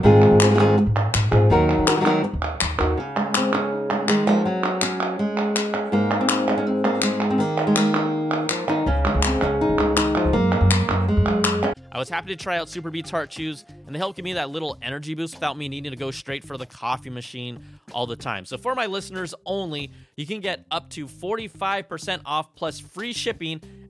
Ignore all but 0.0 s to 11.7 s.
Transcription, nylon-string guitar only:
0.03 0.39 D#3 loud
0.03 0.40 G#3 medium
0.03 0.40 C4 medium
0.03 0.40 F4 medium
0.03 0.39 G#4 medium
0.40 0.49 C4 medium
0.40 0.49 F4 medium
0.40 0.50 G#4 medium
0.50 0.53 G#3 soft
0.50 0.54 C4 medium
0.50 0.54 F4 medium
0.50 0.54 G#4 medium
0.54 0.58 G#3 medium
0.54 0.58 C4 medium
0.54 0.59 F4 medium
0.54 0.59 G#4 medium
0.59 0.76 D#3 medium
0.59 0.77 G#3 medium
0.59 0.77 C4 medium
0.59 0.77 F4 medium
0.59 0.77 G#4 medium
0.77 muted nylon-string guitar stroke medium
1.31 1.51 C4 soft
1.31 1.50 F4 soft
1.31 1.50 G#4 medium
1.50 1.86 D#3 medium
1.50 1.87 F#3 medium
1.50 1.87 D#4 medium
1.50 1.87 F#4 medium
1.50 1.86 A#4 loud
1.88 1.96 D#4 medium
1.88 1.96 F#4 medium
1.88 1.96 A#4 medium
1.96 2.00 F#3 soft
1.96 2.00 D#4 medium
1.96 2.00 F#4 medium
1.96 2.01 A#4 medium
2.01 2.05 F#3 medium
2.01 2.05 D#4 medium
2.01 2.05 F#4 medium
2.01 2.05 A#4 medium
2.05 2.22 D#3 medium
2.05 2.23 F#3 medium
2.05 2.23 D#4 medium
2.05 2.23 F#4 medium
2.05 2.23 A#4 medium
2.23 muted nylon-string guitar stroke medium
2.79 3.00 D#4 soft
2.79 2.98 F#4 soft
2.79 2.97 A#4 medium
2.97 4.08 C#3 medium
2.97 3.36 C#4 loud
3.16 3.90 G#3 medium
3.36 3.54 C4 loud
3.54 4.09 C#4 loud
3.72 4.46 D#4 medium
3.90 4.08 G#3 soft
4.08 4.27 D#3 medium
4.08 4.27 G#3 medium
4.27 4.45 F3 medium
4.27 4.45 A#3 medium
4.45 5.19 F#3 medium
4.45 4.82 C4 loud
4.82 5.56 C#4 medium
5.19 5.93 G#3 medium
5.74 5.90 C#4 medium
5.92 7.39 G#2 medium
5.92 6.47 A#3 loud
6.21 6.57 C4 medium
6.29 6.93 D#4 loud
6.48 6.84 G#3 soft
6.58 6.67 C#4 loud
6.67 7.21 C4 loud
6.85 7.02 A#3 medium
7.03 7.40 G#3 medium
7.30 7.40 C4 medium
7.38 8.49 D#3 medium
7.38 7.66 A#3 loud
7.67 7.77 G#3 medium
7.77 8.87 A#3 medium
8.50 8.67 F3 soft
8.67 8.86 D#3 medium
8.67 8.87 D#4 loud
8.86 9.96 C#3 medium
8.86 9.24 C#4 loud
9.05 9.79 G#3 medium
9.25 9.43 C4 medium
9.43 9.98 C#4 medium
9.61 9.96 D#4 medium
9.79 10.33 G#3 soft
9.97 10.15 D#3 medium
9.97 10.34 D#4 loud
10.16 10.34 F3 medium
10.33 10.70 A#3 loud
10.52 11.62 C#4 medium
10.71 11.08 A#3 medium
11.08 11.74 G#3 medium
11.63 11.74 C#4 loud

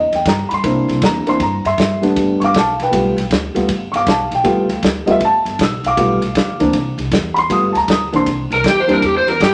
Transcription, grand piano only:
0.00 0.13 D#5 medium
0.15 0.27 G5 medium
0.28 0.51 A#5 medium
0.49 0.51 B5 medium
0.54 1.02 C6 medium
0.64 1.22 A#3 medium
0.64 1.22 C4 medium
0.64 1.22 D4 medium
0.64 1.23 E4 medium
1.05 1.27 A#5 medium
1.27 1.39 A#3 medium
1.27 1.39 C4 medium
1.27 1.39 D4 medium
1.27 1.39 E4 medium
1.27 1.41 C6 medium
1.42 1.65 A#5 medium
1.66 2.01 E5 medium
1.66 2.03 C6 medium
2.01 2.51 G3 medium
2.01 2.51 A3 medium
2.01 2.52 B3 medium
2.01 2.52 D4 medium
2.40 2.42 C#6 medium
2.44 2.55 F5 medium
2.44 2.56 D6 loud
2.57 2.79 F5 medium
2.57 2.80 A5 medium
2.82 3.16 B4 medium
2.82 3.18 G5 medium
2.91 3.14 G3 medium
2.91 3.14 A3 medium
2.91 3.15 B3 medium
2.91 3.15 F4 medium
3.54 3.67 G3 medium
3.54 3.67 A3 medium
3.54 3.67 B3 medium
3.54 3.68 F4 medium
3.92 4.07 F5 medium
3.92 3.93 C#6 medium
3.96 4.08 D6 loud
4.09 4.31 F5 medium
4.09 4.32 A5 medium
4.35 4.70 G5 loud
4.44 4.67 G3 medium
4.44 4.67 A3 medium
4.44 4.67 B3 medium
4.44 4.67 F4 medium
5.06 5.19 G3 medium
5.06 5.19 A3 medium
5.06 5.19 B3 medium
5.06 5.20 F4 medium
5.06 5.08 D#5 medium
5.11 5.22 E5 medium
5.25 5.60 A5 loud
5.62 5.85 E6 medium
5.86 6.71 F5 medium
5.86 6.97 D6 loud
5.97 6.19 G3 medium
5.97 6.19 A3 medium
5.97 6.20 B3 medium
5.97 6.20 F4 medium
6.59 6.72 E3 medium
6.59 6.72 A#3 medium
6.59 6.72 C4 medium
6.59 6.72 D4 medium
7.34 7.36 B5 medium
7.38 7.50 C6 loud
7.49 7.72 G3 medium
7.49 7.72 A3 medium
7.49 7.72 B3 medium
7.49 7.72 F4 medium
7.49 7.75 D#6 medium
7.72 7.74 A5 medium
7.77 7.89 A#5 loud
7.91 8.13 D#6 medium
8.12 8.25 E3 medium
8.12 8.25 A#3 medium
8.12 8.25 C4 medium
8.12 8.25 D4 medium
8.12 8.27 C6 medium
8.87 9.00 G3 medium
8.87 9.00 A#3 medium
8.87 9.01 C4 medium
8.87 9.00 D4 medium
8.87 9.01 E4 medium

